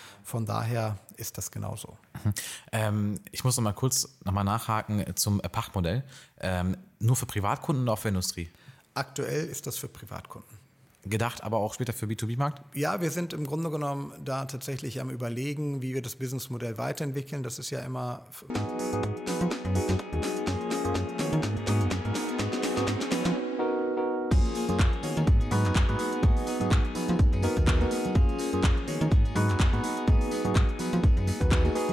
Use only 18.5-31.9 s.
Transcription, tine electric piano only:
X:1
M:4/4
L:1/16
Q:"Swing 16ths" 1/4=125
K:Abdor
V:1 name="Tine electric piano"
[CEGA]3 [CEGA]2 z [CEGc]4 [CEGA] z2 [CEGA]3 | [B,DFA]3 [B,DFA]2 z [CEGd]4 [CEGA] z2 [CEGB]3 | [CEGA]3 [CEGA]2 z [CEGc]4 [CEGB]3 [CEGB]3 | [B,DFA]3 [B,DFA]2 z [CEGd]4 [CEGc]3 [CEGc]3 |
[CEGA]3 [CEGA]2 z [CEGc]4 [CEGB]3 [CEGB]3 | [B,DFA]3 [B,DFA]2 z [CEGd]4 [CEGc]3 [CEGc]3 | [CEGA]3 [CEGA]2 z [CEGc]4 z [CEGc]2 [CEGA] [CEGA] z |]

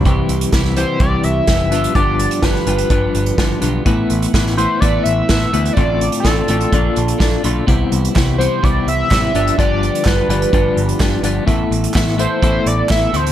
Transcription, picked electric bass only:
X:1
M:4/4
L:1/8
Q:1/4=126
K:C
V:1 name="Picked electric bass" clef=bass
C,, C,, C,,2 C,, C,, F,,, G,,, | G,,,2 G,,, G,,, G,,, G,,, G,,, B,,, | A,,, A,,, A,,,2 A,,, A,,, A,,, D,, | A,,,2 A,,, A,,, _B,,, B,,, B,,, =B,,, |
C,, C,, C,,2 C,, C,, A,,, G,,, | G,,,2 G,,, G,,, G,,, G,,, G,,, G,,, | A,,, A,,, A,,,2 A,,, A,,, A,,, D,, |]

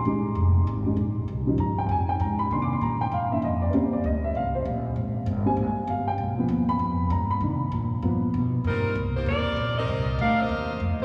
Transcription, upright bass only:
X:1
M:4/4
L:1/8
Q:"Swing" 1/4=195
K:Cm
V:1 name="Upright bass" clef=bass
A,,,2 F,,,2 A,,,2 B,,,2 | C,,2 G,,2 F,,2 A,,2 | C,2 B,,2 G,,2 F,,2 | E,, z D,,2 C,,2 B,,,2 |
A,,,2 G,,,2 A,,, z G,,,2 | =B,,,2 E,,2 F,,2 G,,2 | C,2 B,,2 G,, z =B,,2 | G,,2 C,,2 E,,2 B,,,2 |
C,,2 D,,2 E,,2 (3F,, E,, C,, |]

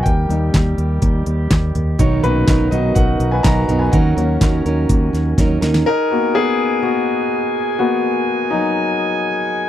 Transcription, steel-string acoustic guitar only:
X:1
M:4/4
L:1/8
Q:1/4=124
K:G#m
V:1 name="Steel-string acoustic guitar"
z8 | [B,,D,F,B,DA] [F,B,DA] [F,B,DA] [F,B,DA]3 [F,B,DA] [F,B,DA] | [D,F,CDA] [CDA] [F,CDA] [CDA]3 [F,CDA] [CDA] | z8 |
z8 |]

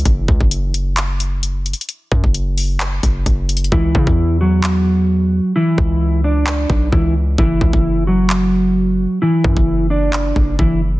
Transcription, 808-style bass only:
X:1
M:4/4
L:1/16
Q:1/4=131
K:F#m
V:1 name="808-style bass" clef=bass
F,,,2 C,, F,,,12 z | z2 F,, F,,,6- F,,, F,,,2 F,,,4 | C,,2 C, E,,12 z | z2 C,,8 B,,,2 C,,4 |
F,,,2 C,, F,,,12 z | z2 F,, F,,,6- F,,, F,,,2 F,,,4 |]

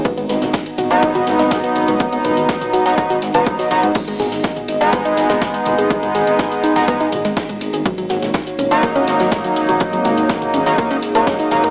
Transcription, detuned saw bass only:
X:1
M:4/4
L:1/16
Q:1/4=123
K:G#m
V:1 name="Detuned saw bass" clef=bass
G,,, G,,, G,,, G,,, G,,, z G,,, G,,, G,, G,,, G,,, G,,, G,, z G,,, G,,, | G,,, G,,, G,,, G,,, G,,, z G,,, G,,, G,, G,,, G,,, G,,, G,, z G,,, G,, | G,,, G,,, G,,, G,,, G,,, z G,,, G,,, G,, G,,, G,,, G,,, G,, z G,,, G,,, | G,,, G,,, G,,, G,,, G,,, z G,,, G,,, G,, G,,, G,,, G,,, G,, z G,,, G,,, |
G,,, G,,, G,,, G,,, G,,, z G,,, G,,, G,, G,,, G,,, G,,, G,, z G,,, G,,, | G,,, G,,, G,,, G,,, G,,, z G,,, G,,, G,, G,,, G,,, G,,, G,, z G,,, G,, |]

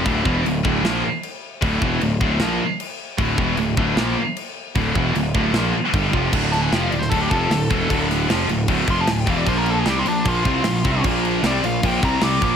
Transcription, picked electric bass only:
X:1
M:4/4
L:1/8
Q:1/4=153
K:Dm
V:1 name="Picked electric bass" clef=bass
D,,, E,,, D,,, D,,, B,,, z3 | D,,, E,,, D,,, D,,, B,,, z3 | D,,, E,,, D,,, D,,, B,,, z3 | D,,, E,,, D,,, D,,, B,,, z G,,, F,,, |
D,,,2 F,,, D,,, D,,, F,,, D,,, E,,, | D,,,2 F,,, D,,, D,,, F,,, D,,, E,,, | B,,,2 C,, B,,, B,,, C,, B,,, C,, | B,,,2 C,, B,,, B,,, C,, C,, B,,, |]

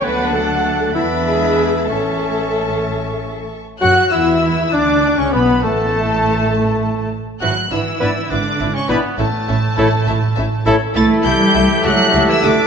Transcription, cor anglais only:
X:1
M:6/8
L:1/16
Q:3/8=67
K:A
V:1 name="Cor anglais"
f6 e6 | c8- c z3 | F2 E4 D3 C B,2 | A,8- A,2 z2 |
F2 E4 D3 C B,2 | A,8- A,2 z2 | [K:Ador] A2 G4 F3 E D2 |]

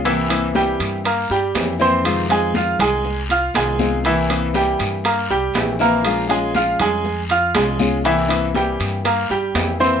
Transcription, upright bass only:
X:1
M:4/4
L:1/8
Q:1/4=120
K:Cphr
V:1 name="Upright bass" clef=bass
C,,3 G,,2 G,, F,,2- | F,,3 C,,3 C,,2- | C,,3 G,,2 C,, B,,,2- | B,,,3 F,,3 C,,2- |
C,,3 G,,2 G,, F,,2 |]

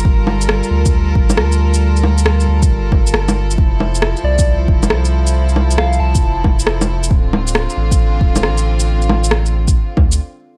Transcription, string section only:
X:1
M:4/4
L:1/8
Q:"Swing 16ths" 1/4=136
K:Gdor
V:1 name="String section"
[G,FAB]8- | [G,FAB]8 | [F,E]8- | [F,E]8 |
[D,CF]8- | [D,CF]6 z2 |]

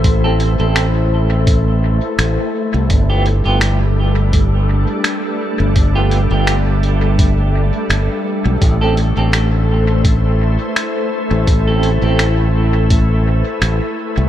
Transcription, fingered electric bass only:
X:1
M:4/4
L:1/16
Q:"Swing 16ths" 1/4=84
K:Am
V:1 name="Fingered electric bass" clef=bass
A,,,3 A,,,8 z A,,, z2 C,, | G,,,3 G,,,8 z4 G,,,- | G,,,3 G,,,8 z G,,, z2 B,,, | A,,,3 A,,,8 z4 A,,,- |
A,,,3 A,,,8 z A,,, z2 C,, |]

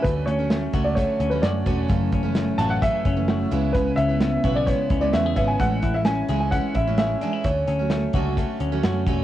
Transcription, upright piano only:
X:1
M:4/4
L:1/16
Q:1/4=130
K:Dlyd
V:1 name="Upright piano"
B2 c4- c d c3 B d3 z | z6 a f e8 | B2 e4- e d c3 d e2 e g | f3 e g3 g f2 e2 e4 |
c4 z12 |]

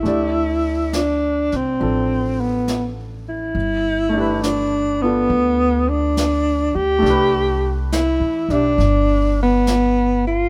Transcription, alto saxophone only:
X:1
M:4/4
L:1/8
Q:"Swing" 1/4=69
K:C
V:1 name="Alto saxophone"
E2 D C2 B, z E- | E2 D B,2 D2 G- | G z E D2 B,2 F |]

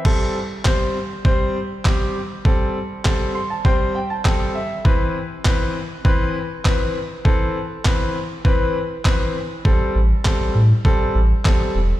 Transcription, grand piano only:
X:1
M:4/4
L:1/16
Q:1/4=100
K:Am
V:1 name="Grand piano"
[G,CA]2 z2 [G,Cc]2 z2 [G,Cc]2 z2 [G,CG]2 z2 | [G,CA]2 z2 [G,CA]2 c' a [G,Ccg]2 g a [G,CAg]2 e2 | [E,CB]2 z2 [E,CB]2 z2 [E,CB]2 z2 [E,CB]2 z2 | [E,CA]2 z2 [E,CB]2 z2 [E,CB]2 z2 [E,CB]2 z2 |
[G,CA]2 z2 [G,CA]2 z2 [G,CA]2 z2 [G,CA]2 z2 |]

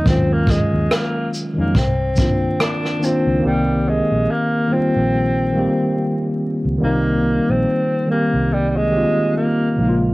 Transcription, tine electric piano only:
X:1
M:4/4
L:1/16
Q:"Swing 16ths" 1/4=71
K:Cphr
V:1 name="Tine electric piano"
[E,_G,A,DF]4- [E,G,A,DF] z2 [E,G,A,DE] z2 [E,B,C=DF]3 z [E,B,CDF]2 | [E,B,CG]4- [E,B,CG] z [E,G,B,CF]3 z [E,G,B,CG]4- [E,G,B,CG] z | [E,G,B,CE]4- [E,G,B,CE] z [E,G,B,CG]3 z [E,B,CFG]3 z [D,F,A,B,EF]2 |]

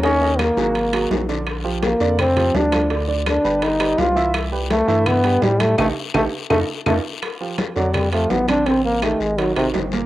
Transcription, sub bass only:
X:1
M:4/4
L:1/8
Q:1/4=167
K:Gm
V:1 name="Sub bass" clef=bass
E,,3 _A,,,3 B,,,2- | B,,,3 F,,3 D,,2- | D,,3 G,,,3 C,,2- | C,,3 G,,3 A,,2 |
A,,, z A,,, z F,, z F,, z | [K:Fmix] z3 F,,3 A,,,2- | A,,,3 _A,,,2 A,,, G,,,2 |]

